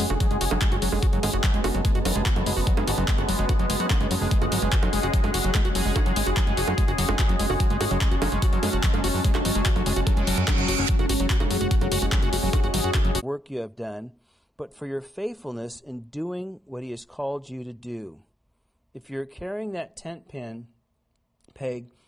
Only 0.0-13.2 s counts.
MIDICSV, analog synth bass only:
0, 0, Header, 1, 2, 480
1, 0, Start_track
1, 0, Key_signature, 3, "minor"
1, 0, Tempo, 410959
1, 1198, Time_signature, 4, 2, 24, 8
1, 15444, End_track
2, 0, Start_track
2, 0, Title_t, "Analog synth bass"
2, 0, Program_c, 0, 38
2, 118, Note_on_c, 0, 30, 98
2, 191, Note_off_c, 0, 30, 0
2, 358, Note_on_c, 0, 30, 88
2, 431, Note_off_c, 0, 30, 0
2, 478, Note_on_c, 0, 30, 98
2, 551, Note_off_c, 0, 30, 0
2, 598, Note_on_c, 0, 30, 90
2, 671, Note_off_c, 0, 30, 0
2, 838, Note_on_c, 0, 30, 88
2, 911, Note_off_c, 0, 30, 0
2, 958, Note_on_c, 0, 30, 96
2, 1031, Note_off_c, 0, 30, 0
2, 1078, Note_on_c, 0, 30, 90
2, 1151, Note_off_c, 0, 30, 0
2, 1318, Note_on_c, 0, 30, 87
2, 1391, Note_off_c, 0, 30, 0
2, 1438, Note_on_c, 0, 32, 103
2, 1511, Note_off_c, 0, 32, 0
2, 1558, Note_on_c, 0, 30, 95
2, 1631, Note_off_c, 0, 30, 0
2, 1798, Note_on_c, 0, 30, 89
2, 1871, Note_off_c, 0, 30, 0
2, 1918, Note_on_c, 0, 30, 101
2, 1991, Note_off_c, 0, 30, 0
2, 2038, Note_on_c, 0, 30, 95
2, 2111, Note_off_c, 0, 30, 0
2, 2278, Note_on_c, 0, 30, 86
2, 2351, Note_off_c, 0, 30, 0
2, 2398, Note_on_c, 0, 30, 99
2, 2471, Note_off_c, 0, 30, 0
2, 2518, Note_on_c, 0, 30, 92
2, 2591, Note_off_c, 0, 30, 0
2, 2758, Note_on_c, 0, 30, 86
2, 2831, Note_off_c, 0, 30, 0
2, 2878, Note_on_c, 0, 30, 97
2, 2951, Note_off_c, 0, 30, 0
2, 2998, Note_on_c, 0, 30, 90
2, 3071, Note_off_c, 0, 30, 0
2, 3238, Note_on_c, 0, 30, 83
2, 3311, Note_off_c, 0, 30, 0
2, 3358, Note_on_c, 0, 32, 97
2, 3431, Note_off_c, 0, 32, 0
2, 3478, Note_on_c, 0, 30, 92
2, 3550, Note_off_c, 0, 30, 0
2, 3718, Note_on_c, 0, 30, 86
2, 3791, Note_off_c, 0, 30, 0
2, 3838, Note_on_c, 0, 30, 98
2, 3911, Note_off_c, 0, 30, 0
2, 3958, Note_on_c, 0, 30, 93
2, 4031, Note_off_c, 0, 30, 0
2, 4198, Note_on_c, 0, 30, 85
2, 4271, Note_off_c, 0, 30, 0
2, 4318, Note_on_c, 0, 30, 96
2, 4391, Note_off_c, 0, 30, 0
2, 4438, Note_on_c, 0, 42, 95
2, 4511, Note_off_c, 0, 42, 0
2, 4678, Note_on_c, 0, 30, 87
2, 4750, Note_off_c, 0, 30, 0
2, 4798, Note_on_c, 0, 30, 102
2, 4870, Note_off_c, 0, 30, 0
2, 4918, Note_on_c, 0, 30, 93
2, 4990, Note_off_c, 0, 30, 0
2, 5158, Note_on_c, 0, 30, 85
2, 5231, Note_off_c, 0, 30, 0
2, 5278, Note_on_c, 0, 32, 98
2, 5351, Note_off_c, 0, 32, 0
2, 5398, Note_on_c, 0, 30, 98
2, 5470, Note_off_c, 0, 30, 0
2, 5638, Note_on_c, 0, 30, 88
2, 5710, Note_off_c, 0, 30, 0
2, 5758, Note_on_c, 0, 30, 101
2, 5830, Note_off_c, 0, 30, 0
2, 5878, Note_on_c, 0, 30, 93
2, 5950, Note_off_c, 0, 30, 0
2, 6118, Note_on_c, 0, 30, 89
2, 6191, Note_off_c, 0, 30, 0
2, 6238, Note_on_c, 0, 30, 96
2, 6311, Note_off_c, 0, 30, 0
2, 6358, Note_on_c, 0, 30, 93
2, 6430, Note_off_c, 0, 30, 0
2, 6598, Note_on_c, 0, 30, 87
2, 6670, Note_off_c, 0, 30, 0
2, 6718, Note_on_c, 0, 30, 97
2, 6791, Note_off_c, 0, 30, 0
2, 6838, Note_on_c, 0, 30, 96
2, 6910, Note_off_c, 0, 30, 0
2, 7078, Note_on_c, 0, 30, 83
2, 7150, Note_off_c, 0, 30, 0
2, 7197, Note_on_c, 0, 32, 101
2, 7270, Note_off_c, 0, 32, 0
2, 7318, Note_on_c, 0, 30, 97
2, 7390, Note_off_c, 0, 30, 0
2, 7558, Note_on_c, 0, 30, 86
2, 7630, Note_off_c, 0, 30, 0
2, 7678, Note_on_c, 0, 30, 98
2, 7750, Note_off_c, 0, 30, 0
2, 7798, Note_on_c, 0, 30, 91
2, 7871, Note_off_c, 0, 30, 0
2, 8038, Note_on_c, 0, 30, 86
2, 8110, Note_off_c, 0, 30, 0
2, 8158, Note_on_c, 0, 30, 99
2, 8230, Note_off_c, 0, 30, 0
2, 8278, Note_on_c, 0, 30, 96
2, 8350, Note_off_c, 0, 30, 0
2, 8518, Note_on_c, 0, 30, 87
2, 8590, Note_off_c, 0, 30, 0
2, 8638, Note_on_c, 0, 30, 102
2, 8710, Note_off_c, 0, 30, 0
2, 8758, Note_on_c, 0, 30, 95
2, 8831, Note_off_c, 0, 30, 0
2, 8998, Note_on_c, 0, 30, 82
2, 9071, Note_off_c, 0, 30, 0
2, 9118, Note_on_c, 0, 32, 99
2, 9191, Note_off_c, 0, 32, 0
2, 9238, Note_on_c, 0, 30, 97
2, 9311, Note_off_c, 0, 30, 0
2, 9478, Note_on_c, 0, 30, 89
2, 9551, Note_off_c, 0, 30, 0
2, 9598, Note_on_c, 0, 30, 99
2, 9670, Note_off_c, 0, 30, 0
2, 9718, Note_on_c, 0, 30, 95
2, 9791, Note_off_c, 0, 30, 0
2, 9958, Note_on_c, 0, 30, 88
2, 10031, Note_off_c, 0, 30, 0
2, 10078, Note_on_c, 0, 30, 99
2, 10151, Note_off_c, 0, 30, 0
2, 10198, Note_on_c, 0, 30, 92
2, 10271, Note_off_c, 0, 30, 0
2, 10438, Note_on_c, 0, 30, 89
2, 10510, Note_off_c, 0, 30, 0
2, 10558, Note_on_c, 0, 30, 97
2, 10631, Note_off_c, 0, 30, 0
2, 10678, Note_on_c, 0, 30, 90
2, 10751, Note_off_c, 0, 30, 0
2, 10918, Note_on_c, 0, 30, 82
2, 10991, Note_off_c, 0, 30, 0
2, 11038, Note_on_c, 0, 32, 101
2, 11110, Note_off_c, 0, 32, 0
2, 11158, Note_on_c, 0, 30, 93
2, 11231, Note_off_c, 0, 30, 0
2, 11398, Note_on_c, 0, 30, 87
2, 11471, Note_off_c, 0, 30, 0
2, 11518, Note_on_c, 0, 30, 98
2, 11591, Note_off_c, 0, 30, 0
2, 11638, Note_on_c, 0, 30, 92
2, 11711, Note_off_c, 0, 30, 0
2, 11878, Note_on_c, 0, 30, 88
2, 11951, Note_off_c, 0, 30, 0
2, 11998, Note_on_c, 0, 30, 101
2, 12071, Note_off_c, 0, 30, 0
2, 12118, Note_on_c, 0, 42, 92
2, 12191, Note_off_c, 0, 42, 0
2, 12358, Note_on_c, 0, 30, 86
2, 12430, Note_off_c, 0, 30, 0
2, 12478, Note_on_c, 0, 30, 103
2, 12551, Note_off_c, 0, 30, 0
2, 12598, Note_on_c, 0, 30, 92
2, 12671, Note_off_c, 0, 30, 0
2, 12838, Note_on_c, 0, 30, 84
2, 12911, Note_off_c, 0, 30, 0
2, 12958, Note_on_c, 0, 32, 99
2, 13031, Note_off_c, 0, 32, 0
2, 13078, Note_on_c, 0, 30, 95
2, 13151, Note_off_c, 0, 30, 0
2, 13318, Note_on_c, 0, 30, 87
2, 13391, Note_off_c, 0, 30, 0
2, 13438, Note_on_c, 0, 30, 100
2, 13510, Note_off_c, 0, 30, 0
2, 13558, Note_on_c, 0, 30, 93
2, 13630, Note_off_c, 0, 30, 0
2, 13798, Note_on_c, 0, 30, 83
2, 13870, Note_off_c, 0, 30, 0
2, 13918, Note_on_c, 0, 30, 100
2, 13991, Note_off_c, 0, 30, 0
2, 14038, Note_on_c, 0, 30, 91
2, 14110, Note_off_c, 0, 30, 0
2, 14278, Note_on_c, 0, 30, 86
2, 14351, Note_off_c, 0, 30, 0
2, 14398, Note_on_c, 0, 30, 99
2, 14470, Note_off_c, 0, 30, 0
2, 14518, Note_on_c, 0, 30, 91
2, 14590, Note_off_c, 0, 30, 0
2, 14758, Note_on_c, 0, 30, 87
2, 14831, Note_off_c, 0, 30, 0
2, 14878, Note_on_c, 0, 32, 102
2, 14951, Note_off_c, 0, 32, 0
2, 14998, Note_on_c, 0, 30, 96
2, 15071, Note_off_c, 0, 30, 0
2, 15238, Note_on_c, 0, 30, 86
2, 15311, Note_off_c, 0, 30, 0
2, 15358, Note_on_c, 0, 30, 96
2, 15430, Note_off_c, 0, 30, 0
2, 15444, End_track
0, 0, End_of_file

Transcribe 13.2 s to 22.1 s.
work you have done, but for your faithfulness in doing what He has called you to do. If you're carrying that tent pin peg